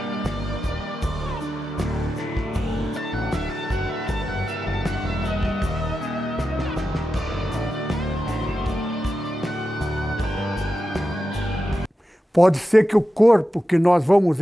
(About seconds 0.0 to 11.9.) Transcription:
0.00 0.97 G3 medium
0.00 1.02 G3 medium
0.00 0.23 A#3 medium
0.00 0.97 A#3 medium
0.00 0.96 D4 medium
0.00 2.60 D4 medium
0.00 0.97 A#4 medium
0.00 1.37 D5 loud
0.24 0.55 G1 medium
0.24 1.01 A#3 medium
0.24 snare loud
0.24 open hi-hat medium
0.24 shaker loud
0.63 0.79 D#1 medium
0.63 1.01 G4 medium
0.63 kick medium
0.63 shaker medium
1.02 1.32 D1 loud
1.02 2.93 D2 medium
1.02 4.06 F#3 medium
1.02 4.07 A3 medium
1.02 4.06 D4 medium
1.02 4.06 A4 medium
1.02 kick loud
1.02 open hi-hat medium
1.02 shaker loud
1.41 2.55 D3 medium
1.41 shaker medium
1.78 2.08 D1 medium
1.78 2.93 A2 medium
1.78 snare loud
1.78 open hi-hat medium
1.78 shaker loud
2.16 4.09 A3 medium
2.16 snare soft
2.16 shaker medium
2.37 kick medium
2.37 snare soft
2.54 2.85 F#1 loud
2.54 3.32 D3 medium
2.54 kick loud
2.54 open hi-hat medium
2.54 shaker loud
2.93 4.08 A2 medium
2.93 3.14 A5 loud
2.93 shaker medium
3.13 3.28 A1 medium
3.13 3.32 F#5 medium
3.32 3.47 D1 loud
3.32 4.09 D3 medium
3.32 3.50 E5 loud
3.32 snare loud
3.32 open hi-hat medium
3.32 shaker loud
3.50 3.72 A5 medium
3.70 3.85 F#1 medium
3.70 4.09 F#4 medium
3.70 3.89 F#5 medium
3.70 kick medium
3.70 shaker medium
3.89 4.07 E5 loud
4.06 4.24 G1 loud
4.06 5.61 G2 medium
4.06 5.58 D3 medium
4.06 7.10 G3 medium
4.06 7.10 A#3 medium
4.06 7.10 A#4 medium
4.06 4.28 A5 loud
4.06 kick loud
4.06 open hi-hat medium
4.06 shaker loud
4.28 4.43 F#1 medium
4.28 4.46 F#5 medium
4.48 5.62 A#3 medium
4.48 4.65 E5 medium
4.48 shaker medium
4.67 4.96 F#1 medium
4.67 4.87 A5 loud
4.85 5.61 G3 medium
4.85 5.04 F#5 loud
4.85 snare loud
4.85 open hi-hat medium
4.85 shaker loud
5.03 5.49 E1 loud
5.03 5.24 E5 medium
5.24 5.62 D4 medium
5.24 6.74 D#5 loud
5.24 shaker medium
5.43 kick medium
5.43 snare soft
5.61 5.92 D#1 loud
5.61 7.13 D#2 medium
5.61 7.12 D#4 medium
5.61 kick loud
5.61 open hi-hat medium
5.61 shaker loud
6.01 7.14 A#2 medium
6.01 shaker medium
6.38 6.68 C2 medium
6.38 7.15 D#3 medium
6.38 snare medium
6.38 shaker loud
6.59 snare medium
6.76 6.93 F#1 medium
6.76 7.14 G4 medium
6.76 snare medium
6.76 shaker medium
6.94 7.12 D#1 medium
6.94 snare medium
7.13 7.29 D1 loud
7.13 8.26 D2 medium
7.13 8.27 A2 medium
7.13 8.27 D3 medium
7.13 10.17 F#3 medium
7.13 10.17 A3 medium
7.13 8.26 A3 medium
7.13 11.86 D4 medium
7.13 8.26 F#4 medium
7.13 10.17 A4 medium
7.13 7.54 D5 medium
7.13 kick loud
7.13 crash loud
7.13 shaker medium
7.33 7.48 F#1 medium
7.52 7.68 A1 medium
7.52 open hi-hat soft
7.52 shaker medium
7.56 7.93 D5 medium
7.72 shaker soft
7.90 8.20 D1 medium
7.90 8.64 C5 medium
7.90 snare loud
7.90 open hi-hat medium
7.90 shaker medium
8.27 8.43 A1 medium
8.27 10.17 D2 medium
8.27 10.17 A2 medium
8.27 10.17 D3 medium
8.27 10.17 A3 medium
8.27 10.17 F#4 medium
8.27 open hi-hat medium
8.27 shaker medium
8.47 8.78 F#1 medium
8.66 9.41 D5 medium
8.66 kick medium
8.66 open hi-hat medium
8.66 shaker medium
9.04 kick medium
9.04 open hi-hat soft
9.04 shaker medium
9.25 shaker soft
9.43 10.18 F#5 medium
9.43 snare medium
9.43 open hi-hat medium
9.43 shaker medium
9.81 10.11 D2 medium
9.81 open hi-hat soft
9.81 shaker medium
10.17 10.35 G1 loud
10.17 11.31 G2 medium
10.17 11.31 D3 medium
10.17 11.32 G3 medium
10.17 11.86 G3 medium
10.17 11.86 A#3 medium
10.17 11.32 A#3 medium
10.17 11.32 D4 medium
10.17 11.30 G4 medium
10.17 11.86 A#4 medium
10.17 kick loud
10.17 open hi-hat medium
10.17 shaker medium
10.24 11.86 G5 medium
10.38 10.53 G2 medium
10.56 10.72 G1 medium
10.56 open hi-hat soft
10.56 shaker medium
10.77 shaker soft
10.95 11.11 D2 medium
10.95 snare loud
10.95 open hi-hat medium
10.95 shaker medium
11.31 11.54 G1 medium
11.31 11.86 G2 medium
11.31 11.86 D3 medium
11.31 11.86 G3 medium
11.31 11.86 A#3 medium
11.31 11.86 D4 medium
11.31 11.86 G4 medium
11.31 open hi-hat medium
11.31 shaker medium
11.54 11.86 F#1 medium
11.73 kick medium
11.73 open hi-hat medium
11.73 shaker medium

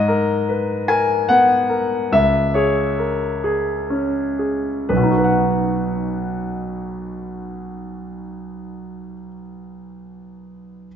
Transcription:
0.00 2.07 G#2 soft
0.00 0.84 D#5 medium
0.08 0.72 A#4 soft
0.48 0.88 B4 soft
0.88 1.54 A#4 soft
0.88 1.26 G#5 medium
1.29 1.95 B3 soft
1.29 2.07 F#5 medium
1.69 2.11 A#4 soft
2.12 4.86 C#2 soft
2.12 2.52 E5 medium
2.54 3.26 G#4 soft
2.54 4.36 C#5 soft
2.99 3.44 A#4 soft
3.44 4.20 G#4 soft
3.90 4.70 C#4 soft
4.39 4.90 G#4 soft
4.89 9.12 B1 soft
4.89 5.16 B4 soft
4.97 9.19 B2 soft
5.03 9.26 D#4 soft
5.10 9.33 F#4 soft
5.17 9.40 B4 soft
5.24 9.47 F#5 soft

